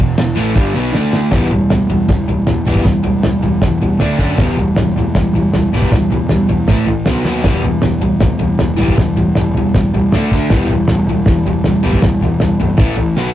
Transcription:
0.00 picked electric bass E1, overdriven electric guitar E2 B2
0.18 picked electric bass E1, overdriven electric guitar E2 B2, snare, ride
0.35 picked electric bass A1, overdriven electric guitar A2 E3 A3, ride
0.55 picked electric bass G1, overdriven electric guitar G2 D3 G3, kick, snare
0.74 picked electric bass B1, overdriven electric guitar B2 F#3 B3
0.92 picked electric bass D2, overdriven electric guitar D3 A3 D4, snare
1.13 snare
1.31 picked electric bass E1, overdriven electric guitar E3 G3 B3, kick, snare, floor tom
1.51 picked electric bass E1, overdriven electric guitar E3 G3, floor tom
1.70 picked electric bass E1, overdriven electric guitar E3 G3, snare, floor tom
1.89 picked electric bass E1, overdriven electric guitar E3 G3, floor tom
2.08 picked electric bass E1, overdriven electric guitar E3 G3, kick, snare, floor tom
2.28 picked electric bass E1, overdriven electric guitar E3 G3, floor tom
2.47 picked electric bass E1, overdriven electric guitar E3 G3, snare, floor tom
2.65 picked electric bass E1, overdriven electric guitar E3 G3 B3, floor tom
2.76 kick
2.85 picked electric bass E1, overdriven electric guitar E3 G3, kick, snare, floor tom
3.03 picked electric bass E1, overdriven electric guitar E3 G3, floor tom
3.23 picked electric bass E1, overdriven electric guitar E3 G3, snare, floor tom
3.41 picked electric bass E1, overdriven electric guitar E3 G3, floor tom
3.62 picked electric bass E1, overdriven electric guitar E3 G3, kick, snare, floor tom
3.81 picked electric bass E1, overdriven electric guitar E3 G3, floor tom
3.99 picked electric bass D2, overdriven electric guitar D3 A3 D4, snare, floor tom
4.19 picked electric bass F#2, overdriven electric guitar D3 A3 D4, kick, floor tom
4.38 picked electric bass E1, overdriven electric guitar E3 G3 B3, kick, snare, floor tom
4.57 picked electric bass E1, overdriven electric guitar E3 G3, floor tom
4.75 picked electric bass E1, overdriven electric guitar E3 G3, snare, floor tom
4.96 picked electric bass E1, overdriven electric guitar E3 G3, floor tom
5.15 picked electric bass E1, overdriven electric guitar E3 G3, kick, snare, floor tom
5.33 picked electric bass E1, overdriven electric guitar E3 G3, floor tom
5.52 picked electric bass E1, overdriven electric guitar E3 G3, snare, floor tom
5.72 picked electric bass E1, overdriven electric guitar E3 G3 B3, floor tom
5.82 kick
5.92 picked electric bass E1, overdriven electric guitar E3 G3, kick, snare, floor tom
6.10 picked electric bass E1, overdriven electric guitar E3 G3, floor tom
6.28 picked electric bass E1, overdriven electric guitar E3 G3, snare, floor tom
6.48 picked electric bass E1, overdriven electric guitar E3 G3, floor tom
6.68 picked electric bass A1, overdriven electric guitar A2 E3 A3, kick, snare, floor tom
6.87 picked electric bass A1, overdriven electric guitar A2 E3, floor tom
7.06 picked electric bass B1, overdriven electric guitar B2 F#3 B3, snare, floor tom
7.25 picked electric bass D#2, overdriven electric guitar B2 F#3 B3, snare
7.44 picked electric bass E1, overdriven electric guitar E3 G3 B3, kick, snare, floor tom
7.63 picked electric bass E1, overdriven electric guitar E3 G3, floor tom
7.82 picked electric bass E1, overdriven electric guitar E3 G3, snare, floor tom
8.02 picked electric bass E1, overdriven electric guitar E3 G3, floor tom
8.20 picked electric bass E1, overdriven electric guitar E3 G3, kick, snare, floor tom
8.39 picked electric bass E1, overdriven electric guitar E3 G3, floor tom
8.59 picked electric bass E1, overdriven electric guitar E3 G3, snare, floor tom
8.76 picked electric bass E1, overdriven electric guitar E3 G3 B3, floor tom
8.88 kick
8.97 picked electric bass E1, overdriven electric guitar E3 G3, kick, snare, floor tom
9.16 picked electric bass E1, overdriven electric guitar E3 G3, floor tom
9.35 picked electric bass E1, overdriven electric guitar E3 G3, snare, floor tom
9.55 picked electric bass E1, overdriven electric guitar E3 G3, floor tom
9.74 picked electric bass E1, overdriven electric guitar E3 G3, kick, snare, floor tom
9.94 picked electric bass E1, overdriven electric guitar E3 G3, floor tom
10.12 picked electric bass D2, overdriven electric guitar D3 A3 D4, snare, floor tom
10.31 picked electric bass D2, overdriven electric guitar D3 A3 D4, kick, floor tom
10.50 picked electric bass E1, overdriven electric guitar E3 G3 B3, kick, snare, floor tom
10.69 picked electric bass E1, overdriven electric guitar E3 G3, floor tom
10.88 picked electric bass E1, overdriven electric guitar E3 G3, snare, floor tom
11.07 picked electric bass E1, overdriven electric guitar E3 G3, floor tom
11.26 picked electric bass E1, overdriven electric guitar E3 G3, kick, snare, floor tom
11.45 picked electric bass E1, overdriven electric guitar E3 G3, floor tom
11.64 picked electric bass E1, overdriven electric guitar E3 G3, snare, floor tom
11.83 picked electric bass E1, overdriven electric guitar E3 G3 B3, floor tom
11.93 kick
12.02 picked electric bass E1, overdriven electric guitar E3 G3, kick, snare, floor tom
12.21 picked electric bass E1, overdriven electric guitar E3 G3, floor tom
12.40 picked electric bass E1, overdriven electric guitar E3 G3, snare, floor tom
12.60 picked electric bass G1, overdriven electric guitar E3 G3, floor tom
12.77 picked electric bass A1, overdriven electric guitar A2 E3 A3, kick, snare, floor tom
12.97 picked electric bass A1, overdriven electric guitar A2 E3, floor tom
13.17 picked electric bass B1, overdriven electric guitar B2 F#3 B3, snare

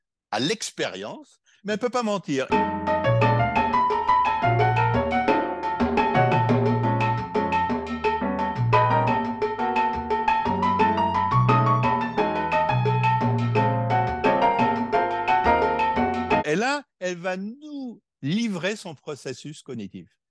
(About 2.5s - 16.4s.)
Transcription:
Already playing: upright bass F2
2.52 grand piano G3 G#3 D#4, cowbell, low agogo, claves
2.87 grand piano D#5, cowbell, low timbale, low agogo
3.04 upright bass A#1, grand piano C#5, cowbell
3.21 grand piano G#3 B3 D4 D5, cowbell, low agogo, claves
3.38 upright bass D2, grand piano F5
3.56 upright bass D#2, grand piano G#5, cowbell, low timbale, low agogo, claves
3.73 grand piano B5, cowbell
3.90 grand piano A#5, cowbell, low agogo
4.08 grand piano B5, low agogo
4.25 grand piano G#5, cowbell, low timbale, low agogo, claves
4.42 upright bass A#1, grand piano F#3 C#4 F4 F5, cowbell
4.59 grand piano F#5, cowbell, low agogo
4.76 grand piano A#4, low agogo, claves
4.93 upright bass D#2, grand piano C#5, cowbell, low timbale
5.11 grand piano F#5, low agogo
5.28 grand piano F#3 C#4 F4, cowbell, high timbale, low agogo, claves
5.63 cowbell, low agogo
5.80 upright bass D#2, cowbell, low timbale
5.97 grand piano G#4 G#5, cowbell, high bongo, low timbale, low agogo, claves
6.14 upright bass B1, grand piano F#4 C#5 D#5 F#5, low bongo, low timbale
6.32 upright bass A#1, cowbell, low bongo, low agogo, claves
6.49 cowbell, low bongo, low timbale
6.66 cowbell, low agogo
6.83 grand piano F3 G#3 C#4, low agogo
7.00 cowbell, low timbale, low agogo, claves
7.18 upright bass F2, cowbell
7.35 grand piano F3 G#3 C#4, cowbell, low agogo
7.52 low agogo, claves
7.69 upright bass D#2, cowbell, low timbale
7.87 low agogo
8.04 cowbell, low agogo, claves
8.21 grand piano G3 B3 C#4
8.39 cowbell, low timbale, low agogo
8.55 upright bass A#1, cowbell
8.73 grand piano B4 D#5 G5 B5, cowbell, low agogo, claves
8.90 grand piano G3 B3 C#4 A#4 D#5 G5 A#5
9.07 upright bass G#1, cowbell, low timbale, low agogo, claves
9.25 cowbell
9.42 cowbell, low agogo
9.58 grand piano A#3 B3 F#4, low agogo
9.76 cowbell, low timbale, low agogo, claves
9.93 upright bass D#2, cowbell
10.10 cowbell, low agogo
10.28 grand piano G#5, low agogo, claves
10.45 upright bass F#2, grand piano A#5, cowbell, low timbale
10.62 grand piano B5, low agogo
10.79 grand piano G#3 A3 E4 A5, cowbell, low agogo, claves
10.97 grand piano A#5
11.14 grand piano B5, cowbell, low timbale, low agogo
11.31 upright bass B1, grand piano C#6, cowbell
11.48 grand piano G#3 A3 C#4 D#4 D#6, cowbell, low agogo, claves
11.66 grand piano C#6
11.83 upright bass E2, grand piano B5, cowbell, low timbale, low agogo, claves
12.01 grand piano A5, cowbell
12.17 grand piano F#3 G#3 D#4 G#5, cowbell, low agogo
12.35 grand piano B4, low agogo
12.52 grand piano D#5, cowbell, low timbale, low agogo, claves
12.69 upright bass B1, grand piano G#5, cowbell
12.85 cowbell, low agogo
13.03 low agogo, claves
13.20 upright bass A#1, cowbell, low timbale
13.38 low agogo
13.55 grand piano C#3 G#3 C4, cowbell, low agogo, claves
13.90 grand piano F#4 F#5, cowbell, low timbale, low agogo
14.07 upright bass D#2, cowbell
14.23 grand piano C#3 F3 G3 C4 G4 C#5 D#5 G5, cowbell, low agogo, claves
14.42 grand piano A#4 F5 G5 A#5
14.58 upright bass G#1, cowbell, low timbale, low agogo, claves
14.76 cowbell
14.93 grand piano F4 A#4 C5 F5, cowbell, low agogo
15.11 low agogo
15.28 grand piano F#4 F#5, cowbell, low timbale, low agogo, claves
15.44 upright bass D#2, grand piano F3 A#3 C4 A#4 D#5 F5 A#5, cowbell
15.62 cowbell, low agogo
15.79 low agogo, claves
15.96 upright bass F2, grand piano F#4 F#5, cowbell, low timbale
16.14 low agogo
16.30 grand piano D#3 G#3 B3 G#4 D#5 F5 G#5, cowbell, low agogo, claves

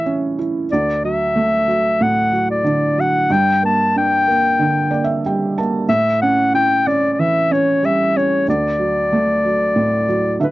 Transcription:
Already playing: felt piano A2 E3 E4 A4, clarinet E5
0.06 felt piano C#4
0.39 felt piano E4
0.71 felt piano D2, clarinet D5
1.04 felt piano F#3, clarinet E5
1.36 felt piano A3
1.68 felt piano F#3
2.01 felt piano A2, clarinet F#5
2.32 felt piano F#3
2.51 clarinet D5
2.64 felt piano D3
2.98 felt piano F#3, clarinet F#5
3.30 felt piano G2, clarinet G5
3.63 felt piano A#3, clarinet A5
3.96 felt piano D4, clarinet G5
4.27 felt piano A#3
4.59 felt piano D3
4.91 felt piano A#3 D5
5.04 felt piano E5
5.26 felt piano G3 G5
5.58 felt piano A#3 A5
5.89 felt piano A2, clarinet E5
6.22 felt piano C#4, clarinet F#5
6.54 felt piano E4, clarinet G5
6.87 felt piano C#4, clarinet D5
7.13 clarinet D5
7.19 felt piano E3, clarinet E5
7.51 felt piano C#4, clarinet C#5
7.83 felt piano G3, clarinet E5
8.16 felt piano C#4, clarinet C#5
8.48 felt piano D2, clarinet D5
8.79 felt piano F#3
9.13 felt piano A3
9.45 felt piano F#3
9.76 felt piano A2
10.08 felt piano F#3
10.40 felt piano D3 E5, clarinet B4

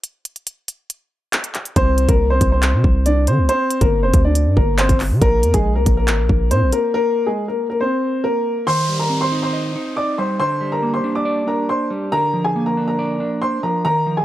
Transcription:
0.04 closed hi-hat
0.25 closed hi-hat
0.36 closed hi-hat
0.47 closed hi-hat
0.68 closed hi-hat
0.90 closed hi-hat
1.33 clap, closed hi-hat
1.44 closed hi-hat
1.55 clap, closed hi-hat, open hi-hat
1.65 closed hi-hat
1.76 808-style bass C2, upright piano C4 C5, kick, closed hi-hat
1.98 closed hi-hat
2.09 808-style bass C2, upright piano A#3 A#4, kick, closed hi-hat
2.30 upright piano C4 C5
2.41 808-style bass C2, kick, closed hi-hat
2.52 upright piano C4 C5
2.63 clap, closed hi-hat
2.73 808-style bass C3
2.84 808-style bass C2, kick
3.06 upright piano D4 D5, closed hi-hat
3.27 808-style bass D#3, upright piano C4 C5, closed hi-hat
3.38 808-style bass C2
3.49 upright piano C4 C5, closed hi-hat
3.71 closed hi-hat
3.81 808-style bass G1, upright piano A#3 A#4, kick, closed hi-hat
4.03 808-style bass F1, upright piano C4 C5
4.14 808-style bass D2, kick, closed hi-hat
4.25 upright piano D4 D5
4.35 closed hi-hat
4.46 808-style bass G2
4.57 808-style bass G1, upright piano A#3 A#4, kick
4.78 upright piano C4 C5, clap, closed hi-hat
4.89 808-style bass G1, kick, closed hi-hat
5.00 clap, open hi-hat
5.11 808-style bass D3
5.22 808-style bass A#1, upright piano A#3 A#4, kick, closed hi-hat
5.43 808-style bass F2, closed hi-hat
5.54 808-style bass A#1, upright piano G#3 G#4, kick, closed hi-hat
5.75 808-style bass C2, upright piano A#3 A#4
5.86 808-style bass A#1, kick, closed hi-hat
5.97 upright piano A#3 A#4
6.08 808-style bass G#1, clap, closed hi-hat
6.19 808-style bass A#1
6.29 808-style bass A#1, kick
6.51 808-style bass A#2, upright piano C4 C5, closed hi-hat
6.62 808-style bass A#1
6.72 upright piano A#3 A#4, closed hi-hat
6.94 upright piano A#3 A#4
7.27 upright piano G#3 G#4
7.48 upright piano A#3 A#4
7.70 upright piano A#3 A#4
7.81 upright piano C4 C5
8.24 upright piano A#3 A#4
8.67 clean electric guitar D#3, upright piano C5 C6, downlifter
8.89 clean electric guitar G3
8.99 upright piano A#4 A#5
9.09 clean electric guitar C4
9.21 upright piano C5 C6
9.32 clean electric guitar D#4
9.42 upright piano C5 C6
9.53 clean electric guitar D#5
9.75 clean electric guitar D#4
9.97 upright piano D5 D6
10.18 clean electric guitar G3, upright piano C5 C6
10.39 clean electric guitar D3, upright piano C5 C6
10.61 clean electric guitar G3
10.72 upright piano A#4 A#5
10.83 clean electric guitar A#3
10.94 upright piano C5 C6
11.04 clean electric guitar D4
11.15 upright piano D5 D6
11.25 clean electric guitar D5
11.47 clean electric guitar D4, upright piano A#4 A#5
11.69 upright piano C5 C6
11.90 clean electric guitar G3
12.12 clean electric guitar D3, upright piano A#4 A#5
12.33 clean electric guitar F3
12.44 upright piano G#4 G#5
12.56 clean electric guitar A#3
12.66 upright piano A#4 A#5
12.77 clean electric guitar D4
12.88 upright piano A#4 A#5
12.99 clean electric guitar D5
13.20 clean electric guitar D4
13.42 upright piano C5 C6
13.63 clean electric guitar F3, upright piano A#4 A#5
13.85 clean electric guitar D#3, upright piano A#4 A#5
14.06 clean electric guitar F3
14.17 upright piano G#4 G#5

